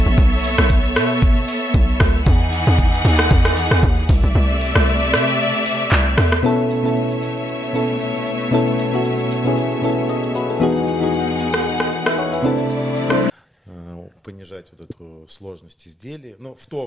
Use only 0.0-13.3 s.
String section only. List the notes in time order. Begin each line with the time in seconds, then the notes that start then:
Already playing: B3 A4 C#5 E5
2.27 E3 D#4 G#4 F#5
4.09 C3 A3 D5 E5
6.44 B2 A3 C#5 E5
10.61 E2 D#4 G#4 F#5
12.44 C3 A3 E4 D5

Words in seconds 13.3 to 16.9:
э, понижать вот эту сложность изделий. Ну, в то